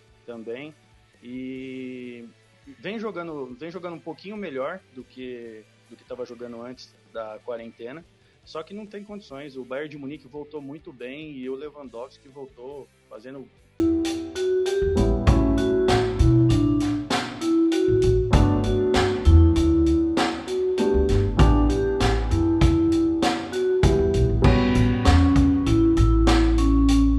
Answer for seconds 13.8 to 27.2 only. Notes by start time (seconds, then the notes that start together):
Already playing: B3 C#4 E4 G4
14.05 closed hi-hat
14.36 F#4, closed hi-hat
14.66 G4, closed hi-hat
14.82 E2
14.96 A1 G3 B3 C#4 E4, closed hi-hat
15.26 A1 F#3 A3 C#4 E4, kick, closed hi-hat
15.58 F#4, closed hi-hat
15.88 A1, snare, closed hi-hat
16.19 B2 E4, closed hi-hat
16.49 A1 D4, closed hi-hat
16.80 snare, closed hi-hat
17.10 snare, closed hi-hat
17.41 E4, closed hi-hat
17.72 F#4, closed hi-hat
17.88 A1
18.02 A1, closed hi-hat
18.31 G1 F#3 A3 B3 D4, kick, closed hi-hat
18.64 F#4, closed hi-hat
18.94 G1, snare, closed hi-hat
19.25 E2 E4, closed hi-hat
19.56 D2 E4, closed hi-hat
19.86 closed hi-hat
20.17 snare, closed hi-hat
20.47 F#4, closed hi-hat
20.78 A3 B3 D4 F#4 G4, closed hi-hat
20.94 D2
21.09 G1, snare, closed hi-hat
21.37 A1 E3 B3 D4 G4, kick, closed hi-hat
21.70 G4, closed hi-hat
22.00 A1, snare, closed hi-hat
22.31 F#2 E4, closed hi-hat
22.61 E2 E4, kick, closed hi-hat
22.92 closed hi-hat
23.22 snare, closed hi-hat
23.52 F#4, closed hi-hat
23.83 E3 G3 B3 E4 G4, kick, closed hi-hat
23.99 E2
24.14 B1, closed hi-hat
24.29 A1
24.42 A1 G3 B3 C#4 F#4, kick, crash
24.75 A1, closed hi-hat
25.05 E2 C#4, snare, closed hi-hat
25.36 E2, kick, closed hi-hat
25.66 A1 E4, closed hi-hat
25.97 A1 E4, closed hi-hat
26.27 snare, closed hi-hat
26.58 C#4, closed hi-hat
26.88 closed hi-hat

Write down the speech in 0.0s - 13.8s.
também, e vem jogando, vem jogando um pouquinho melhor do que do que estava jogando antes da quarentena, só que não tem condições. O Bayern de Munique voltou muito bem e o Lewandowski voltou fazendo